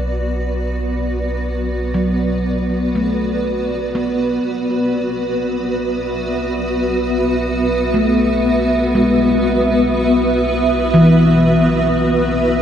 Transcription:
0.00 4.39 B1 medium
0.00 12.62 B3 medium
0.00 12.62 F#4 medium
0.00 12.62 B4 medium
0.00 5.79 D5 medium
1.94 3.14 F#3 medium
2.95 3.90 A3 medium
3.95 6.00 B3 medium
4.45 12.62 B1 medium
5.50 12.62 E5 medium
7.94 8.89 A3 medium
8.95 11.15 G#3 medium
10.94 12.62 E3 medium

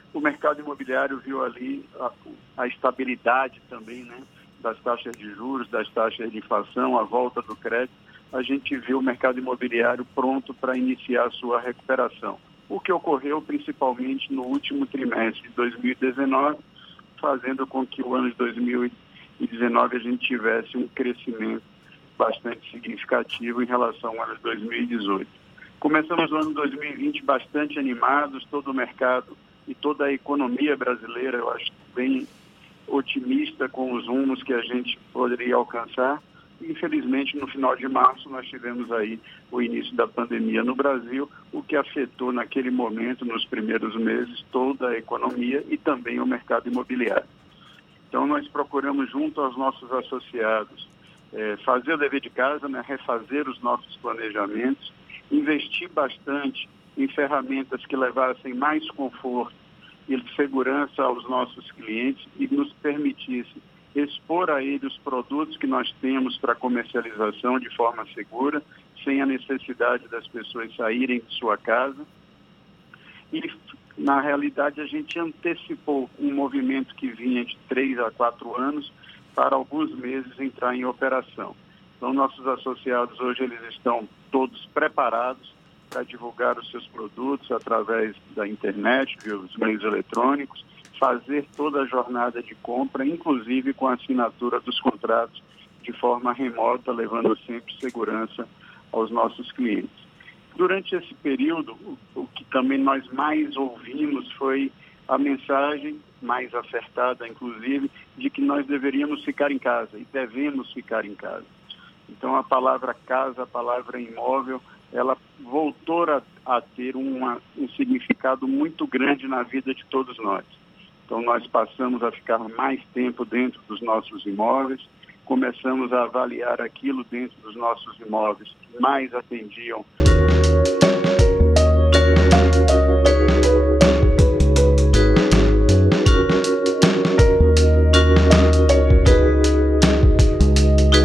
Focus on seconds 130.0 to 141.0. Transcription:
130.00 136.08 C#5 medium
130.05 130.61 D#2 medium
130.05 131.89 C#4 medium
130.05 131.90 F4 medium
130.05 131.90 F#4 medium
130.05 131.90 A#4 medium
130.05 kick loud
130.05 closed hi-hat medium
130.29 snare soft
130.44 closed hi-hat medium
130.65 closed hi-hat soft
130.81 131.20 C#5 medium
130.81 snare loud
130.81 closed hi-hat medium
131.04 snare soft
131.19 131.57 A#4 medium
131.19 kick loud
131.19 closed hi-hat medium
131.40 132.68 D#2 loud
131.56 131.95 D#5 loud
131.56 closed hi-hat medium
131.93 133.02 C#4 medium
131.93 133.02 F4 medium
131.93 133.02 F#4 medium
131.93 133.03 A#4 loud
131.93 132.29 C#5 medium
131.93 closed hi-hat medium
132.16 snare medium
132.31 132.67 F5 medium
132.31 snare loud
132.31 closed hi-hat medium
132.53 closed hi-hat soft
132.68 134.15 C#2 loud
132.68 133.07 D#5 loud
132.68 closed hi-hat medium
133.05 134.89 D#4 medium
133.05 134.89 F#4 medium
133.05 134.90 G#4 medium
133.05 134.90 B4 medium
133.05 133.44 C#5 medium
133.05 closed hi-hat medium
133.28 snare soft
133.43 133.52 B4 medium
133.43 closed hi-hat medium
133.81 134.16 C#5 medium
133.81 snare loud
133.81 closed hi-hat medium
134.03 kick medium
134.18 134.54 B4 medium
134.18 kick loud
134.18 closed hi-hat medium
134.40 134.93 C#2 medium
134.40 closed hi-hat soft
134.56 135.64 B4 medium
134.56 closed hi-hat medium
134.78 closed hi-hat soft
134.93 135.12 G#1 loud
134.93 136.02 D#4 medium
134.93 136.02 F#4 medium
134.93 136.03 G#4 medium
134.93 136.03 B4 medium
134.93 closed hi-hat medium
135.17 snare medium
135.32 135.65 G#1 medium
135.32 snare loud
135.32 closed hi-hat medium
135.68 135.87 F#2 loud
135.68 closed hi-hat medium
135.92 snare medium
136.06 137.90 C#4 medium
136.06 137.90 F4 medium
136.06 137.90 F#4 medium
136.06 137.90 A#4 medium
136.06 141.05 D#5 medium
136.06 kick loud
136.06 closed hi-hat medium
136.30 snare soft
136.44 closed hi-hat medium
136.66 closed hi-hat soft
136.82 snare loud
136.82 closed hi-hat medium
137.05 snare soft
137.18 137.89 A#4 loud
137.18 kick loud
137.18 closed hi-hat medium
137.40 138.68 D#2 medium
137.57 closed hi-hat medium
137.93 139.02 C#4 medium
137.93 139.02 F4 medium
137.93 139.03 F#4 medium
137.93 139.03 A#4 loud
137.93 closed hi-hat medium
138.16 snare medium
138.30 138.69 D#5 loud
138.30 snare loud
138.30 closed hi-hat medium
138.53 closed hi-hat soft
138.68 140.15 C#2 loud
138.68 139.04 C#5 medium
138.68 closed hi-hat medium
138.90 kick loud
139.05 140.89 D#4 medium
139.05 140.90 F#4 medium
139.05 140.90 G#4 medium
139.05 141.05 B4 medium
139.05 140.90 B4 medium
139.05 kick loud
139.05 closed hi-hat medium
139.44 closed hi-hat medium
139.82 snare loud
139.82 closed hi-hat medium
140.03 kick medium
140.19 kick loud
140.19 closed hi-hat medium
140.40 141.05 C#2 medium
140.40 closed hi-hat soft
140.56 closed hi-hat loud
140.78 closed hi-hat soft
140.92 141.05 D#4 loud
140.92 141.05 F#4 medium
140.92 141.05 G#4 medium
140.92 141.05 B4 loud
140.92 closed hi-hat medium

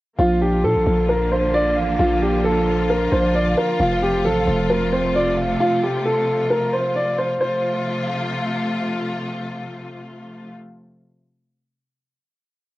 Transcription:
0.19 0.65 A#1 loud
0.19 3.76 D3 medium
0.19 0.63 F3 loud
0.19 7.37 F3 medium
0.19 3.76 A#3 medium
0.19 7.37 F4 medium
0.19 0.39 F4 loud
0.41 1.30 D4 medium
0.41 0.61 G4 medium
0.64 0.77 A#2 loud
0.64 0.85 F3 medium
0.64 1.06 A4 medium
0.76 0.86 A#1 loud
0.86 1.78 A#1 loud
0.86 1.08 F3 medium
1.09 1.98 F3 medium
1.09 1.29 A#4 medium
1.32 2.21 D4 medium
1.32 1.51 C5 medium
1.54 2.67 F4 medium
1.54 1.74 D5 loud
1.77 1.98 A1 loud
1.77 2.90 F5 loud
1.99 3.08 A#1 loud
1.99 2.43 F3 loud
1.99 2.19 F4 loud
2.22 3.11 D4 medium
2.22 2.42 G4 medium
2.44 2.66 F3 medium
2.44 2.87 A4 medium
2.67 2.88 F3 medium
2.89 3.78 F3 medium
2.89 3.09 A#4 medium
3.12 3.55 A#1 loud
3.12 3.80 D4 medium
3.12 3.32 C5 medium
3.35 3.80 F4 medium
3.35 3.54 D5 medium
3.57 3.77 A#4 medium
3.57 3.80 F5 medium
3.80 4.26 F1 loud
3.80 7.37 C3 medium
3.80 4.24 F3 loud
3.80 7.37 A3 medium
3.80 3.99 F4 loud
4.02 4.91 C4 medium
4.02 4.22 G4 medium
4.25 4.46 A1 loud
4.25 4.46 F3 medium
4.25 4.67 A4 medium
4.47 5.56 F1 loud
4.47 4.69 F3 medium
4.70 5.83 F3 medium
4.70 4.90 A#4 medium
4.92 6.05 C4 medium
4.92 5.12 C5 medium
5.15 6.28 F4 medium
5.15 5.35 D5 medium
5.37 6.50 F5 medium
5.60 5.80 F4 loud
5.83 6.03 G4 medium
6.05 6.48 A4 medium
6.50 6.70 A#4 medium
6.73 6.93 C5 medium
6.96 7.15 D5 medium
7.18 7.38 C5 medium
7.41 10.53 C3 medium
7.41 10.53 F3 medium
7.41 10.53 A3 medium
7.41 10.53 F4 medium
7.41 8.72 C5 medium

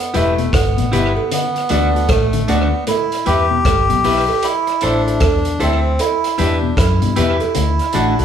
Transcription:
0.00 0.16 B3 loud
0.00 closed hi-hat medium
0.14 0.52 E1 loud
0.14 0.28 G2 medium
0.14 0.55 A3 medium
0.14 0.35 E4 medium
0.14 0.33 E4 medium
0.14 0.36 G4 medium
0.14 0.33 G4 loud
0.14 0.36 B4 medium
0.14 0.34 B4 medium
0.14 0.36 E5 loud
0.14 closed hi-hat medium
0.38 0.47 B2 medium
0.38 closed hi-hat soft
0.53 0.76 G1 loud
0.53 1.31 B3 medium
0.53 kick loud
0.53 cross-stick loud
0.53 closed hi-hat loud
0.53 cowbell medium
0.77 0.92 A1 loud
0.77 0.86 B2 medium
0.77 closed hi-hat medium
0.92 1.16 G1 medium
0.92 1.06 B2 medium
0.92 1.11 E4 medium
0.92 1.14 E4 medium
0.92 1.14 G4 medium
0.92 1.11 G4 medium
0.92 1.14 B4 medium
0.92 1.12 B4 medium
0.92 1.14 E5 loud
0.92 closed hi-hat medium
1.17 cowbell medium
1.31 1.45 D3 medium
1.31 2.12 B3 loud
1.31 closed hi-hat loud
1.55 muted clean electric guitar stroke soft
1.55 closed hi-hat soft
1.69 2.08 D2 loud
1.69 1.84 E3 medium
1.69 1.89 A3 medium
1.69 1.92 D4 loud
1.69 1.89 D4 medium
1.69 1.92 F#4 medium
1.69 1.90 F#4 loud
1.69 1.92 A4 medium
1.69 1.92 D5 loud
1.69 closed hi-hat medium
1.94 2.07 D4 medium
1.94 2.07 F#4 medium
1.94 2.08 A4 medium
1.94 2.08 D5 medium
1.94 closed hi-hat soft
2.08 2.46 A1 loud
2.08 2.50 A3 loud
2.08 kick loud
2.08 cross-stick loud
2.08 closed hi-hat medium
2.08 cowbell loud
2.33 2.42 D3 medium
2.33 closed hi-hat medium
2.48 2.72 D2 loud
2.48 2.62 D3 medium
2.48 2.67 A3 medium
2.48 2.85 B3 medium
2.48 2.70 D4 medium
2.48 2.68 D4 medium
2.48 2.70 F#4 medium
2.48 2.68 F#4 loud
2.48 2.70 A4 medium
2.48 2.70 D5 loud
2.48 closed hi-hat medium
2.87 3.01 A2 medium
2.87 3.28 E4 loud
2.87 closed hi-hat medium
2.87 cowbell medium
3.12 closed hi-hat medium
3.26 3.64 E2 loud
3.26 3.41 G2 medium
3.26 3.45 E4 medium
3.26 3.48 E4 medium
3.26 3.48 G4 medium
3.26 3.46 G4 medium
3.26 4.47 G4 loud
3.26 3.48 B4 medium
3.26 3.46 B4 medium
3.26 3.48 E5 loud
3.26 closed hi-hat medium
3.51 3.59 B2 medium
3.65 3.88 G1 medium
3.65 3.79 A2 medium
3.65 kick loud
3.65 cross-stick loud
3.65 closed hi-hat loud
3.65 cowbell medium
3.89 4.04 B1 medium
3.89 3.98 B2 medium
3.89 closed hi-hat medium
4.04 4.28 B1 loud
4.04 4.18 B2 medium
4.04 4.23 E4 medium
4.04 4.26 E4 medium
4.04 4.24 G4 medium
4.04 4.26 G4 medium
4.04 4.26 B4 medium
4.04 4.24 B4 medium
4.04 4.26 E5 loud
4.04 open hi-hat medium
4.28 cowbell medium
4.42 4.84 E4 loud
4.42 closed hi-hat loud
4.67 muted clean electric guitar stroke soft
4.67 closed hi-hat soft
4.81 5.20 A1 medium
4.81 5.63 D4 loud
4.81 5.01 E4 medium
4.81 5.04 E4 loud
4.81 5.01 A4 medium
4.81 5.04 A4 medium
4.81 5.02 C5 loud
4.81 5.04 C5 medium
4.81 5.04 E5 loud
4.81 closed hi-hat medium
5.06 5.19 E4 medium
5.06 5.20 A4 medium
5.06 5.20 C5 medium
5.06 5.20 E5 medium
5.06 closed hi-hat soft
5.20 5.58 E2 loud
5.20 kick loud
5.20 cross-stick loud
5.20 closed hi-hat medium
5.20 cowbell loud
5.45 closed hi-hat medium
5.60 5.98 D2 loud
5.60 6.01 C4 loud
5.60 5.81 E4 medium
5.60 5.79 E4 medium
5.60 5.82 A4 medium
5.60 5.79 A4 medium
5.60 5.82 C5 medium
5.60 5.80 C5 medium
5.60 5.82 E5 loud
5.60 closed hi-hat medium
5.99 6.40 E4 loud
5.99 closed hi-hat loud
5.99 cowbell medium
6.24 closed hi-hat medium
6.38 6.76 E2 loud
6.38 6.53 G2 medium
6.38 6.78 D4 medium
6.38 6.57 E4 medium
6.38 6.60 E4 loud
6.38 6.60 G4 medium
6.38 6.57 G4 medium
6.38 6.60 B4 medium
6.38 6.58 B4 medium
6.38 6.60 E5 medium
6.38 closed hi-hat medium
6.62 6.71 B2 medium
6.77 7.00 F#2 medium
6.77 8.25 E4 loud
6.77 kick loud
6.77 cross-stick loud
6.77 closed hi-hat loud
6.77 cowbell medium
7.02 7.16 G2 loud
7.02 7.10 B2 medium
7.02 closed hi-hat medium
7.16 7.40 E2 loud
7.16 7.30 B2 medium
7.16 7.35 E4 medium
7.16 7.38 E4 medium
7.16 7.38 G4 medium
7.16 7.35 G4 loud
7.16 7.38 B4 medium
7.16 7.36 B4 medium
7.16 7.38 E5 loud
7.16 closed hi-hat medium
7.40 closed hi-hat soft
7.40 cowbell medium
7.54 7.79 D2 loud
7.54 7.69 D3 medium
7.54 closed hi-hat loud
7.79 closed hi-hat soft
7.92 8.18 A1 loud
7.92 8.08 E3 medium
7.92 8.13 A3 medium
7.92 8.13 D4 loud
7.92 8.15 F#4 medium
7.92 8.14 F#4 loud
7.92 8.16 A4 medium
7.92 8.16 D5 medium
7.92 8.16 F#5 loud
7.92 closed hi-hat medium
8.18 8.25 C2 loud
8.18 8.25 F#4 medium
8.18 8.25 A4 medium
8.18 8.25 D5 medium
8.18 8.25 F#5 medium
8.18 closed hi-hat soft

